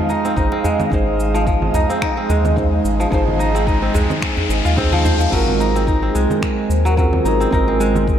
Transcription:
Already playing: F3 G#3 C4 D#4 G#4 C5 D#5 F5
0.09 D#4, djembe tone, cabasa
0.25 C4, cabasa
0.36 G#1 D#4 G#4 C5, kick, cabasa
0.52 C4, djembe slap
0.64 G#3, djembe tone, djembe bass, cabasa
0.80 djembe tone, low conga, cabasa
0.90 G#1 D#4 G#4 C5, kick, riser, cabasa
1.20 cabasa
1.34 F3, cabasa
1.47 F3, kick, cabasa
1.62 low conga
1.74 C2 D#4, djembe slap, djembe tone, djembe bass, cabasa
1.90 C4, cabasa
2.02 D#4, finger snap, kick, cabasa
2.17 C4
2.29 D#2 G#3, djembe slap, djembe tone, cabasa
2.45 djembe slap, low conga, cabasa
2.56 D#4 G#4 C5, kick, cabasa
2.85 G#1, djembe tone, cabasa
3.00 F3, cabasa
3.10 G#1 F3 D#4 G#4 C5, kick, cabasa
3.28 low conga
3.39 D#4, djembe tone, cabasa
3.55 C4, cabasa
3.67 D#4, kick, cabasa
3.82 C4
3.94 C2 G#3, djembe slap, djembe tone, djembe bass, cabasa
4.10 low conga, cabasa
4.22 finger snap, kick, cabasa
4.37 djembe bass
4.49 G#1, djembe tone, cabasa
4.65 D#2 F4, cabasa
4.76 C4 D#4 G#4 C5, kick, cabasa
4.92 F3, djembe slap, low conga
5.05 C5, djembe tone, djembe bass, cabasa
5.20 F3, djembe slap, djembe tone, cabasa
5.30 G#1 F#3 G#3 C4 F4, kick, crash, cabasa
5.34 A#4
5.48 low conga
5.60 D#4 C5, cabasa
5.75 C4, cabasa
5.87 D#4, kick, cabasa
5.92 A#4
6.02 C4
6.15 C2 G#3, cabasa
6.30 low conga, cabasa
6.42 finger snap, kick, cabasa
6.70 D#2, cabasa
6.85 F#3, cabasa
6.97 F#3 C4 F4 A#4, kick, cabasa
7.13 low conga
7.25 G#1 D#4, cabasa
7.40 C4, cabasa
7.50 G#1 C4 D#4 F4 A#4, kick, cabasa
7.68 C4
7.80 G#3, cabasa
7.95 low conga, cabasa
8.08 kick, cabasa

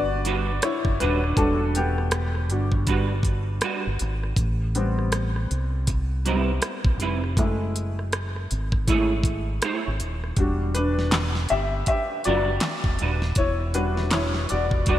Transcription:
Already playing: G1 G3 B3 D4 F#4 G4 B4 D5
0.25 G3 D4 F#4 B4, closed hi-hat
0.62 E4 C#5, cross-stick, closed hi-hat
0.85 F#1, kick
1.00 D#1 G3 D4 F#4 B4, closed hi-hat
1.24 cross-stick
1.37 E1 G3 D4 F#4 A4, kick, closed hi-hat
1.75 B3 G4, closed hi-hat
1.98 cross-stick
2.11 cross-stick, closed hi-hat
2.35 cross-stick
2.50 G1 G3 D4 F#4, closed hi-hat
2.72 kick
2.87 G3 D4 F#4 B4, kick, closed hi-hat
3.23 kick, closed hi-hat
3.61 G3 D4 F#4 B4, cross-stick, closed hi-hat
3.87 G1
3.99 G#1, closed hi-hat
4.24 cross-stick
4.36 A1, kick, closed hi-hat
4.75 G3 B3 C4, closed hi-hat
4.99 cross-stick
5.12 cross-stick, closed hi-hat
5.36 cross-stick
5.51 C2, closed hi-hat
5.87 muted hollow-body jazz guitar stroke, kick, closed hi-hat
6.25 G3 B3 C4 E4 B4, closed hi-hat
6.62 cross-stick, closed hi-hat
6.85 B1, kick
7.00 F1 G3 C4 E4 B4, closed hi-hat
7.24 cross-stick
7.37 F#1 G#3 A3 E4, kick, closed hi-hat
7.76 closed hi-hat
7.99 cross-stick
8.13 cross-stick, closed hi-hat
8.36 cross-stick
8.51 G#1, closed hi-hat
8.72 kick, cross-stick
8.87 G#3 A3 E4 G#4 C#5, kick, closed hi-hat
9.24 kick, closed hi-hat
9.62 A3 E4 G#4 C#5, cross-stick, closed hi-hat
9.88 G#1
10.00 D#1, closed hi-hat
10.24 cross-stick
10.37 E1 G3 D4 F#4, kick, closed hi-hat
10.75 D4 B4, closed hi-hat
10.99 snare
11.11 snare, clap, closed hi-hat
11.35 snare
11.49 G1 G4 E5, closed hi-hat
11.86 G4 E5, muted hollow-body jazz guitar stroke, kick, closed hi-hat
12.24 F#1 G3 D4 F#4 B4 D5, closed hi-hat
12.60 snare, clap, closed hi-hat
12.84 E1, kick
12.99 D#1 G3 D4 F#4 B4, closed hi-hat
13.22 snare
13.35 E1 E4 C#5, kick, closed hi-hat
13.74 G3 D4 F#4 B4, closed hi-hat
13.97 snare
14.11 E4 C#5, snare, clap, closed hi-hat
14.35 snare
14.49 E1 F#4 D5, closed hi-hat
14.71 kick
14.86 G3 D4 F#4 B4 D5, kick, closed hi-hat

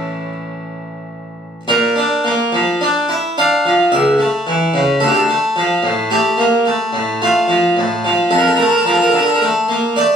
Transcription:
Already playing: A2 E3 C#4 E4 A4
1.68 A#2 A#4
1.96 D4
2.24 A#3
2.52 F3
2.81 D4
3.09 E4
3.38 D4 F5
3.65 F3
3.92 C#2 E5
4.18 A3
4.47 E3
4.74 C#3
5.00 D2 A4
5.08 G4
5.14 A4
5.28 A3
5.56 F3
5.83 A2
6.11 A3 G4
6.38 A#3
6.66 A3
6.93 A2
7.22 A3 F4
7.48 F3
7.77 A2
8.05 F3
8.31 F2 A4
8.38 A#4
8.47 A4
8.56 A3 A#4
8.62 A4
8.69 A#4
8.77 A4
8.85 F3 A#4
8.94 A4
9.02 A#4
9.09 D3 A4
9.18 A#4
9.26 A4
9.34 A#4
9.41 A3 A4
9.68 A#3
9.96 A3 D5

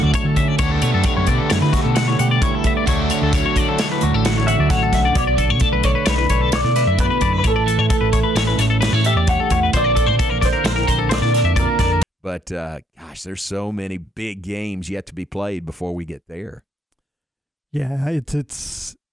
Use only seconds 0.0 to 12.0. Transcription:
Already playing: D2 A2 D3 F#3 A3 D4 F#4
0.03 D2 D5
0.13 D2 A4 C#5, kick, closed hi-hat
0.24 D3 A4
0.36 C#4 E5, kick, closed hi-hat
0.48 D5
0.58 D2 D3 G3 B3 C#5, kick, closed hi-hat
0.63 D4
0.71 A4
0.82 B2 A3 C#5, closed hi-hat
0.94 F#2 A4
1.04 C#5, kick, closed hi-hat
1.17 F#2 C#5
1.27 B2 D3 D5, kick, closed hi-hat
1.38 A4
1.50 F#2 A3 C#5, snare, closed hi-hat
1.61 D3 B4
1.73 D2 F#4, kick, snare, closed hi-hat
1.84 B2 A4
1.95 F#5, snare, closed hi-hat
2.08 C#5
2.19 B2 G4 F#5, closed hi-hat
2.31 D5
2.41 D2 E4 C#5, kick, closed hi-hat
2.55 A4
2.64 A3 E5, kick, closed hi-hat
2.77 D5
2.86 D2 D3 F#3 A3 D4 F#4 C#5, kick, closed hi-hat
2.99 A4
3.10 C#5, closed hi-hat
3.21 D2 A4
3.33 F#3 C#5, kick, closed hi-hat
3.46 C#5
3.55 D3 D5, kick, closed hi-hat
3.68 A4
3.79 C#5, snare, closed hi-hat
3.92 B4
4.01 D2 A2 F#4, closed hi-hat
4.13 A1 A4
4.25 F#3 F#5, snare, closed hi-hat
4.37 C#5
4.47 F#4 E5 F#5, closed hi-hat
4.58 D2 D5
4.70 A1 D2 A4 C#5 F#5, kick, snare, closed hi-hat
4.83 A4
4.92 B1 C#4 E5, kick, snare, closed hi-hat
5.05 D5
5.14 B1 B2 C#5 D5, kick, closed hi-hat
5.27 D5
5.37 D3 A4, kick, closed hi-hat
5.50 B2 C#5
5.60 A3 A4, kick, closed hi-hat
5.72 B1 B4
5.83 D3 C#5 D5, kick, closed hi-hat
5.95 B4
6.05 B1 D4 B4 C#5, snare, closed hi-hat
6.18 B4
6.29 B1 D3 C#5, kick, closed hi-hat
6.41 A4
6.52 A3 C#5 D5, snare, closed hi-hat
6.64 B2 D5
6.76 E4 B4, snare, closed hi-hat
6.87 F#2 E5
6.98 B2 B4 D5, kick, closed hi-hat
7.10 B4
7.21 F#2 D3 D5, kick, closed hi-hat
7.33 B4
7.38 B4
7.44 A1 A2 A4 C#5, kick, closed hi-hat
7.56 D5
7.66 E3 A4, closed hi-hat
7.78 A2 C#5
7.90 A3 A4, kick, closed hi-hat
8.01 A1 B4
8.12 E3 C#5, kick, closed hi-hat
8.23 B4
8.35 A1 C#4 C#5, snare, closed hi-hat
8.47 B4
8.58 A1 E3 C#5, snare, closed hi-hat
8.70 A4
8.81 F#3 B4, snare, closed hi-hat
8.92 A2 A3 C#5
9.04 G4 A4 E5, closed hi-hat
9.15 E2 D5
9.27 G2 C#5 F#5, kick, closed hi-hat
9.40 A4
9.50 E2 A2 C#5, kick, closed hi-hat
9.63 B4
9.73 A#1 A#2 D3 A#3 C4 C5 D5, kick, closed hi-hat
9.77 D4
9.84 D5
9.95 D3 A4, kick, closed hi-hat
10.06 A#2 C5
10.19 A#3 A4, kick, closed hi-hat
10.30 A#1 A#4
10.41 D3 C5 D5, kick, snare, closed hi-hat
10.53 A#4
10.64 A#1 C4 A#4 C5, snare, closed hi-hat
10.76 A#4
10.87 A#1 D3 C5, kick, closed hi-hat
10.99 A4
11.09 A#3 C5, snare, closed hi-hat
11.13 D5
11.21 A#2 D5
11.34 D4 A#4, snare, closed hi-hat
11.43 F2 E5
11.56 A#2 A#4 D5, kick, closed hi-hat
11.68 A#4
11.79 F2 D3 D5, kick, snare, closed hi-hat
11.92 A#4

